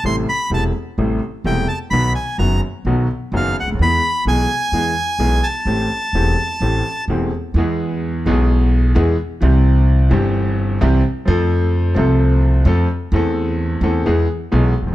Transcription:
<<
  \new Staff \with { instrumentName = "Bandoneon" } { \time 4/4 \key a \minor \tempo 4 = 128 c'''8 b''8 a''8 r4. g''8 a''8 | b''8 gis''8 bes''8 r4. f''8 fis''8 | b''4 gis''2~ gis''8 a''8~ | a''2. r4 |
r1 | r1 | r1 | r1 | }
  \new Staff \with { instrumentName = "Grand piano" } { \clef bass \time 4/4 \key a \minor <a,, a, c g a e'>8 r8 <e,, e, c g a e'>8 r8 <a,, a, c g a e'>8 r8 <e,, e, c g a e'>8 r8 | <b,, b, dis fis b fis'>8 r8 <fis,, fis, dis fis b fis'>8 r8 <b,, b, dis fis b fis'>8 r8 <fis,, fis, dis fis b fis'>8 r32 cis,32 d,32 dis,32 | <e, e gis b gis'>8 r8 <b,, b, e gis b gis'>8 r8 <e, e gis b gis'>8 r8 <b,, b, e gis b gis'>8 r8 | <a,, a, e a c' g'>8 r8 <e,, e, e a c' g'>8 r8 <a,, a, e a c' g'>8 r8 <e,, e, e a c' g'>8 r8 |
<e, e gis b gis'>4. <b,, b, e gis b gis'>4. <e, e gis b gis'>8 r8 | <c, c e g c' g'>4. <g,, g, e g c' g'>4. <c, c e g c' g'>8 r8 | <f, f a c' a'>4. <c, c f a c' a'>4. <f, f a c' a'>8 r8 | <e, e a c' a'>4. <e, e a c' a'>8 <e, e gis b gis'>8 r8 <b,, b, e gis b gis'>8 r32 e,32 f,32 r32 | }
  \new Staff \with { instrumentName = "Upright bass" } { \clef bass \time 4/4 \key a \minor a,,16. r8 r32 e,,16. r8 r32 a,,16. r8 r32 e,,16. r8 r32 | b,,16. r8 r32 fis,,16. r8 r32 b,,16. r8 r32 fis,,16. r16 cis,32 d,32 dis,32 | e,16. r8 r32 b,,16. r8 r32 e,16. r8 r32 b,,16. r8 r32 | a,,16. r8 r32 e,,16. r8 r32 a,,16. r8 r32 e,,16. r8 r32 |
e,4~ e,16. r32 b,,4~ b,,16. r32 e,16. r8 r32 | c,4~ c,16. r32 g,,4~ g,,16. r32 c,16. r8 r32 | f,4~ f,16. r32 c,4~ c,16. r32 f,16. r8 r32 | e,4~ e,16. r32 e,16. r32 e,16. r8 r32 b,,16. r16 e,,32 f,,32 r32 | }
>>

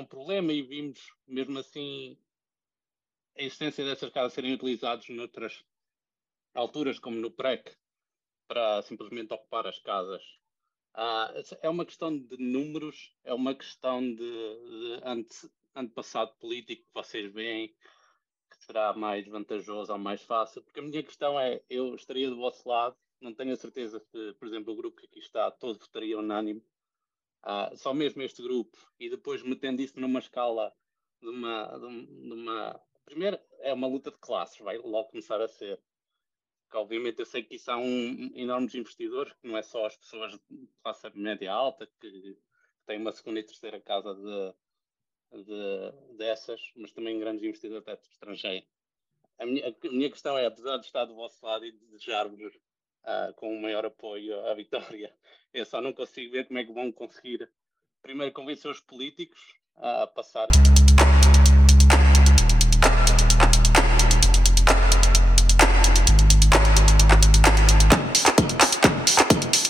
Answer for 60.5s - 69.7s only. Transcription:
<<
  \new Staff \with { instrumentName = "Sub bass" } { \clef bass \time 4/4 \key f \minor \tempo 4 = 130 des,1 | ees,,1 | f,,1 | aes,,1 |
r1 | }
  \new DrumStaff \with { instrumentName = "Drums" } \drummode { \time 4/4 hh16 hh16 hh16 hh16 <hc hh>8 hh16 hh16 hh8 hh16 hh16 <hc hh>8 hh16 hh16 | hh16 hh16 hh16 hh16 <hc hh>8 hh16 hh16 hh16 hc16 hh16 hh16 <hc hh>8 hh16 hh16 | hh16 hh16 hh16 hh16 <hc hh>8 hh16 hh16 hh8 hh16 hh16 <hc hh>8 hh16 hh16 | hh16 hh16 hh16 hh16 <hc hh>16 hh16 hh16 hh16 hh16 hc16 hh16 hh16 <hc hh>16 hh16 hh16 hh16 |
<hc hh bd>8 hho16 <hc hh>16 <hh bd>16 hh16 <hc hho>16 hh16 <hc hh bd>8 hho16 <hc hh>16 <hh bd>16 hh16 hho16 hh16 | }
>>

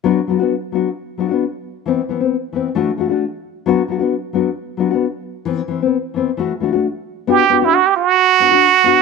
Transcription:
<<
  \new Staff \with { instrumentName = "Muted trumpet" } { \time 4/4 \key b \phrygian \tempo 4 = 133 r1 | r1 | r1 | r1 |
g'8. e'16 fis'16 g'16 fis'2~ fis'8 | }
  \new Staff \with { instrumentName = "Nylon-string guitar" } { \time 4/4 \key b \phrygian <fis b d' fis'>16 r16 <fis b d' fis'>16 <b d' fis'>16 r8 <fis b d' fis'>16 r8. <fis b d' fis'>16 <b d' fis'>16 r4 | <e b c'>16 r16 <e b c'>16 <b c'>16 r8 <e b c'>16 r16 <e a d' fis'>16 r16 <e a d' fis'>16 <a d' fis'>16 r4 | <fis b d' fis'>16 r16 <fis b d' fis'>16 <b d' fis'>16 r8 <fis b d' fis'>16 r8. <fis b d' fis'>16 <b d' fis'>16 r4 | <e b c'>16 r16 <e c'>16 <b c'>16 r8 <e b c'>16 r16 <e a fis'>16 r16 <e a d' fis'>16 <a d' fis'>16 r4 |
<b d' fis'>16 r16 <b d' fis'>16 <d' fis'>16 r4. <b d' fis'>16 <d' fis'>16 r8 <b d' fis'>16 r16 | }
>>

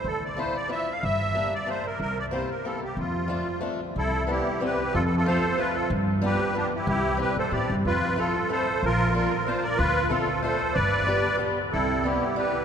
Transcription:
<<
  \new Staff \with { instrumentName = "Accordion" } { \time 3/4 \key f \major \tempo 4 = 186 a'8 d''8 c''8 d''8 \tuplet 3/2 { e''4 f''8 } | e''4. d''8 c''8 bes'8 | bes'8 d''8 c''8 bes'8 a'8 g'8 | f'2 r4 |
\key c \major <e' a'>4 <e' g'>4 <g' b'>4 | \tuplet 3/2 { <f' a'>8 a'8 <f' a'>8 } <a' c''>4 <f' b'>8 <f' a'>8 | r4 <g' b'>4 <d' g'>8 <e' g'>8 | <e' g'>4 <g' b'>8 <a' c''>8 <g' d''>8. r16 |
<f' b'>4 <f' a'>4 <a' c''>4 | <f' bes'>4 <f' bes'>4 <f' c''>8 <bes' d''>8 | <f' b'>4 <f' a'>4 <a' c''>4 | <b' d''>2 r4 |
<e' a'>4 <e' g'>4 <g' b'>4 | }
  \new Staff \with { instrumentName = "Clarinet" } { \time 3/4 \key f \major r2. | r2. | r2. | r2. |
\key c \major r2. | r2. | r2. | r2. |
r2. | r2. | r2. | r2. |
c'4 b4 e'4 | }
  \new Staff \with { instrumentName = "Steel-string acoustic guitar" } { \time 3/4 \key f \major r4 <f a d' e'>8 r8 <f a d' e'>8 r8 | r4 <a bes d' g'>8 r8 <a bes d' g'>8 r8 | r4 <bes c' e' g'>8 r8 <bes c' e' g'>8 r8 | r4 <a c' d' f'>8 r8 <a c' d' f'>8 r8 |
\key c \major r4 <g b c' e'>8 r8 <g b c' e'>8 r8 | r4 <f a c' f'>8 r8 <f a c' f'>8 r8 | r4 <g b d' f'>8 r8 <g b d' f'>8 r8 | r4 <g c' d' e'>8 r8 <g c' d' e'>8 r8 |
r4 <a c' e' f'>8 r8 <a c' e' f'>8 r8 | r4 <bes c' d' f'>8 r8 <bes c' d' f'>8 r8 | r4 <a c' d' f'>8 r8 <a c' d' f'>8 r8 | r4 <g b d' g'>8 r8 <g b d' g'>8 r8 |
r4 <g b c' e'>8 r8 <g b c' e'>8 r8 | }
  \new Staff \with { instrumentName = "Upright bass" } { \clef bass \time 3/4 \key f \major d,2 r4 | g,,2 r4 | c,2 r4 | f,2 r4 |
\key c \major c,2 r4 | f,2 r4 | g,2 r4 | c,4. b,8 a,8 g,8 |
f,2 r4 | bes,,2 r4 | d,2 r4 | g,,2 r4 |
c,2 r4 | }
>>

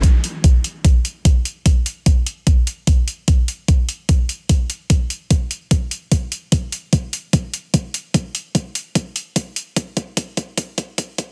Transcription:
\new DrumStaff \with { instrumentName = "Drums" } \drummode { \time 4/4 \tempo 4 = 148 <hh bd>8 hh8 <hh bd>8 hh8 <hh bd>8 hh8 <hh bd>8 hh8 | <hh bd>8 hh8 <hh bd>8 hh8 <hh bd>8 hh8 <hh bd>8 hh8 | <hh bd>8 hh8 <hh bd>8 hh8 <hh bd>8 hh8 <hh bd>8 hh8 | <hh bd>8 hh8 <hh bd>8 hh8 <hh bd>8 hh8 <hh bd>8 hh8 |
<hh bd>8 hh8 <hh bd>8 hh8 <hh bd>8 hh8 <hh bd>8 hh8 | <hh bd>8 hh8 <hh bd>8 hh8 <hh bd>8 hh8 <hh bd>8 hh8 | <hh bd>8 <hh bd>8 <hh bd>8 <hh bd>8 <hh bd>8 <hh bd>8 <hh bd>8 <hh bd>8 | }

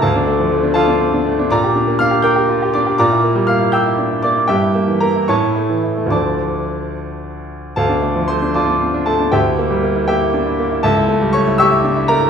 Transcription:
\new Staff \with { instrumentName = "Grand piano" } { \time 6/8 \key d \minor \tempo 4. = 79 << { <a' f'' a''>4. <a' f'' a''>4. | <d'' bes'' d'''>4 <f'' f'''>8 <g'' d''' g'''>4 <d'' d'''>8 | <d'' bes'' d'''>4 <f'' f'''>8 <g'' e''' g'''>4 <d'' d'''>8 | <g' e'' g''>4 <bes' bes''>8 <cis'' a'' cis'''>4. |
<d'' a'' d'''>4. r4. | <a' f'' a''>4 <c'' c'''>8 <d'' a'' d'''>4 <a' a''>8 | <g' e'' g''>4. <g' e'' g''>4. | <a' e'' a''>4 <cis'' cis'''>8 <e'' cis''' e'''>4 <bes' bes''>8 | } \\ { d,16 d'16 a16 f16 a16 d'16 f'16 d'16 c'16 d'16 a16 d'16 | bes,16 g'16 d'16 bes16 d'16 g'16 bes'16 g'16 f'16 g'16 d'16 g'16 | bes,16 e'16 bes16 g16 bes16 e'16 g'16 e'16 d'16 e'16 bes16 e'16 | g,16 e'16 bes16 e16 bes16 e'16 a,16 e'16 a16 e16 e'16 a16 |
<d, f a d'>2. | d,16 d'16 a16 f16 a16 d'16 f'16 d'16 c'16 d'16 a16 d'16 | d,16 e'16 bes16 g16 bes16 e'16 bes16 e'16 d'16 e'16 bes16 e'16 | cis,16 e'16 a16 g16 a16 e'16 g'16 e'16 d'16 e'16 a16 e'16 | } >> }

